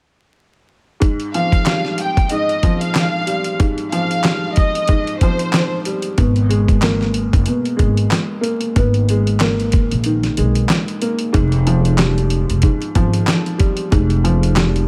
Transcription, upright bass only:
6.18 G#1
7.34 F#1
7.80 G#1
8.76 G#1
9.92 A#1
10.38 B1
11.35 F1
12.50 F1
12.96 G#1
13.93 F1

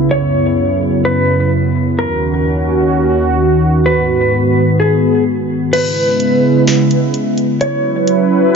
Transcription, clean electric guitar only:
0.11 C#5
1.05 B4
1.99 A#4
3.86 B4
4.80 G#4
5.73 B4
7.61 C#5

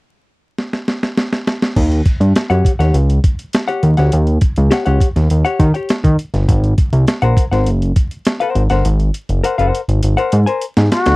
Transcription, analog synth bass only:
1.76 D#2
2.20 G2
2.50 F#2
2.79 D#2
2.94 C#2
3.83 D#2
3.98 D2
4.13 D#2
4.58 C#2
4.87 C#2
5.16 D#2
5.31 D#2
5.59 D#3
6.04 D#3
6.34 G1
6.48 G#1
6.93 C2
7.22 A#1
7.52 G#1
7.67 F#1
8.55 G#1
8.71 G1
8.85 G#1
9.29 F#1
9.59 F#1
9.88 G#1
10.04 G#1
10.33 G#2
10.77 G#2
11.07 D2

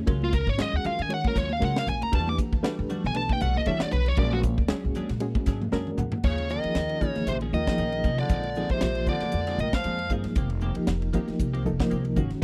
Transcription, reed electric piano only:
0.06 G#3 C#4 F#4 A#4
0.58 G#3 C#4 F#4 G#4
1.09 G#3 C#4 F#4 C#5
1.60 G#3 C#4 F#4 A#4
2.12 A3 D4 G4 B4
2.63 A3 D4 G4 B4
3.14 A3 D4 G4 B4
3.66 A3 D4 G4 C#5
4.17 G#3 C#4 F#4 A#4
4.68 G#3 C#4 F#4 G#4
5.20 G#3 C#4 F#4 G#4
5.72 G#3 C#4 F#4 A#4 D5
5.99 F#5
6.64 F3 A#3 D#4 G#4
7.01 F3 A#3 D#4 G#4
7.53 F3 A#3 D#4 F4
7.67 F3 A#3 D#4 G#4
8.56 F3 A#3 D#4 G#4
8.81 F3 A#3 F4 G4
10.10 F3 A#3 D#4 G#4
10.76 F3 A#3 D#4 G4
11.14 F3 A#3 D#4 G4
11.65 F3 A#3 D#4 A4
11.80 F3 A#3 D#4 A#4
12.16 D#3 G#3 C#4 F#4

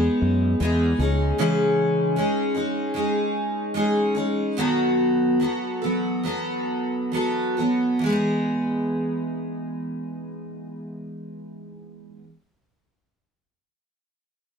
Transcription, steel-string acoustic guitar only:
Already playing: G#3 B3 D#4 G#4
0.60 G#3 B3 D#4 G#4
0.99 G#3 C#4 D#4 G#4
1.38 C#3 E3 G#3 C#4 D#4 G#4
2.16 G#3 C#4 D#4 G#4
2.54 G#3 C#4 D#4 G#4
2.94 G#3 C#4 D#4 G#4
3.74 G#3 C#4 D#4 G#4
4.15 G#3 C#4 D#4 G#4
4.57 B2 D#3 F#3 B3 F#4 A4
5.40 F#3 B3 F#4 A4
5.82 F#3 B3 F#4 A4
6.23 F#3 B3 F#4 A4
7.12 F#3 B3 F#4 A4
7.57 F#3 B3 F#4 A4
7.99 E3
8.04 G#3 B3
8.10 D#4 G#4

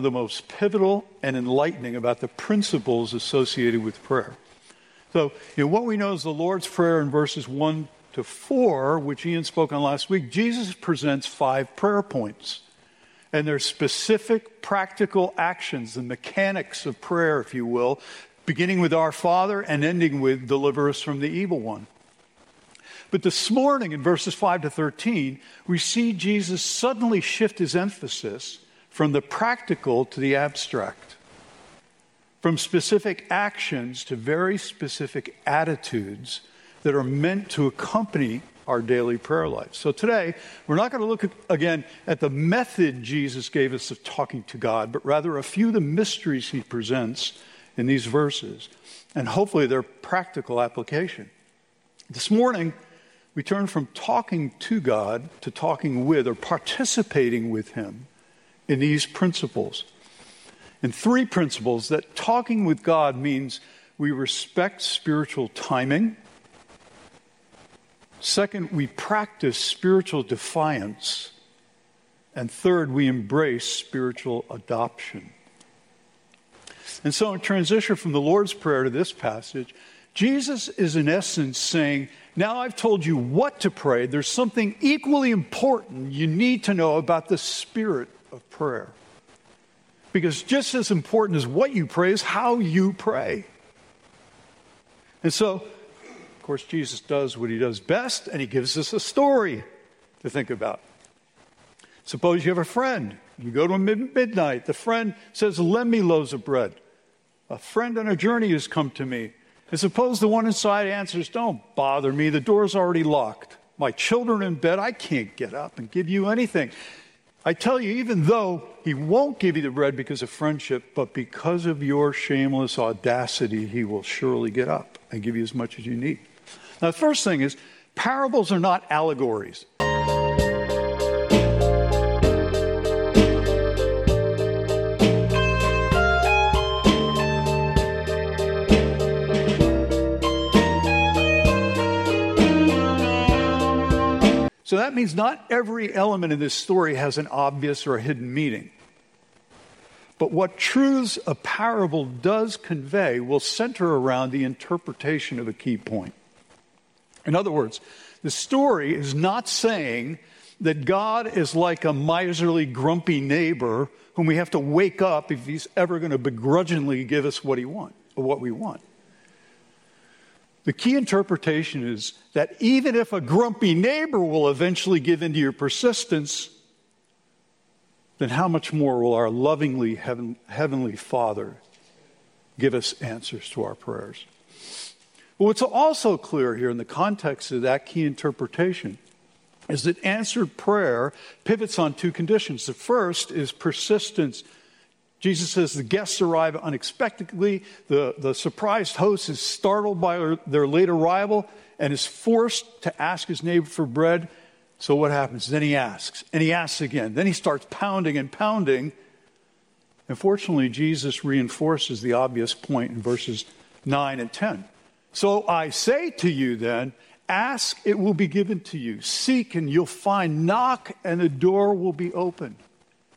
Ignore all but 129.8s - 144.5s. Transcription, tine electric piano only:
Already playing: G#4
129.80 C5 D5
130.07 G#4 C5 D5
130.37 G#4 C5 D5
130.69 G#4 C5 D5
130.99 G#4 C5 D5
131.30 G#4 C5 D5
131.59 G#4 C5 D5 F5
131.91 G#4 C5 D5 G#5
132.22 G4 A4 D#5
132.52 G4 A4 D#5
132.84 G4 A4 D#5
133.15 G4 A4 D#5
133.46 G4 A4 D5
133.77 G4 A4 C5
134.08 G4 A4 D5
134.38 G4 A4 D#5
134.68 G4 A4 D#5
135.01 G4 A4 D#5
135.30 G4 A4 D#5
135.61 G4 A4 D#5
135.92 G4 A4 D#5
136.23 G4 A4 D#5
136.54 G4 A4 D#5
136.84 G4 A4 D#5
137.15 G4 A4 D#5
137.46 G4 A4 D#5
137.76 G4 A4 D#5
138.07 G4 A4 D#5
138.39 G4 A4 D#5
138.68 G4 A4 D#5
138.99 G4 A4 D#5
139.29 G4 A4 D#5
139.59 E4 A#4 D5
139.90 E4 A#4 D5
140.21 E4 A#4 D5
140.53 E4 A#4 D5
140.83 E4 A#4 D5
141.15 E4 A#4 D5
141.44 E4 A#4 D5
141.76 E4 A#4 D5
142.06 E4 A#4 D5
142.37 E4 A#4 D5
142.66 E4 A#4 D5
142.98 E4 A#4 D5
143.29 E4 A#4 D5
143.60 E4 A#4 D5
143.91 E4 A#4 D5
144.22 E4 A#4 D5

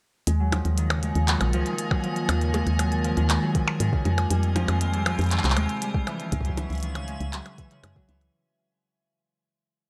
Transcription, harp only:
0.27 G#3
0.40 F#3
0.52 F3
0.78 D#3
0.90 C#3
1.03 G#3
1.28 F#3
1.53 F3
1.66 D#3
1.79 G#3
1.91 F#3
2.04 F3
2.29 D#3
2.42 C#3
2.54 G#3
2.79 F#3
3.05 F3
3.17 D#3
3.30 G#3
3.42 F#3
3.55 F3
3.80 D#3
3.93 C#3
4.05 G#3
4.31 G3
4.56 F3
4.68 D#3
4.81 G#3
4.93 G3
5.06 F3
5.31 D#3
5.44 C3
5.57 G#3
5.82 G3
6.07 E3
6.20 D#3
6.32 G#3
6.45 F#3
6.58 E3
6.83 D#3
6.95 C#3
7.08 G#3
7.33 F#3
7.58 E3
7.71 C#3
7.84 G#3
7.96 F#3
8.09 E3

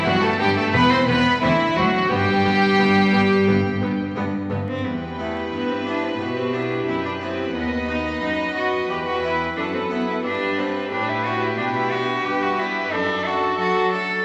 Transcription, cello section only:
0.06 G2
0.40 G2
0.74 E2
1.08 E2
1.42 D2
1.76 D2
2.10 G2
2.44 G2
2.79 G2
3.13 G2
3.48 G2
3.82 G2
4.16 G2
4.50 G2
4.84 E2
5.52 G2
6.20 B2
6.87 F#2
7.54 D#2
8.22 F#2
8.89 E2
9.57 F#2
10.25 G2
10.92 A2
11.59 B2
12.26 G2
12.93 F#2
13.60 F#3

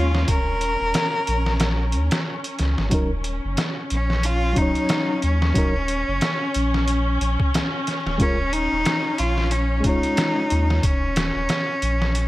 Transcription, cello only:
Already playing: F4
0.30 A#4
3.92 C#4
4.25 F4
4.58 D#4
5.23 C#4
8.20 C#4
8.52 D#4
9.19 F4
9.52 C#4
9.85 D#4
10.84 C#4

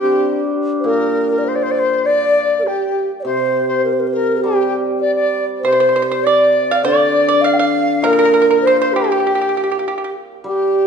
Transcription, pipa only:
Already playing: G4
5.65 C5
5.73 C5
5.80 C5
5.89 C5
5.96 C5
6.02 C5
6.12 C5
6.27 D5
6.71 F5
6.85 D5
7.29 D5
7.44 F5
7.59 F5
8.04 A#4
8.13 A#4
8.19 A#4
8.25 A#4
8.34 A#4
8.42 A#4
8.51 A#4
8.67 C5
8.82 C5
8.96 G4
9.04 G4
9.12 G4
9.20 G4
9.27 G4
9.35 G4
9.41 G4
9.49 G4
9.57 G4
9.64 G4
9.72 G4
9.79 G4
9.88 G4
9.98 G4
10.04 G4

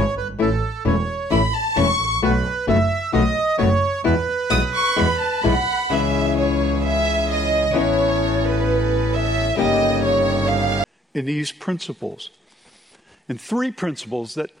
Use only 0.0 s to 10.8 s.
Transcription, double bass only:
Already playing: G#1
0.17 G1
0.39 A1
0.86 E1
1.31 A1
1.78 E1
2.00 A1
2.23 B1
2.68 F#1
3.14 B1
3.60 F#1
4.05 E2
4.51 B1
4.97 E2
5.44 B1
5.91 C#2
7.75 A1
9.57 G1

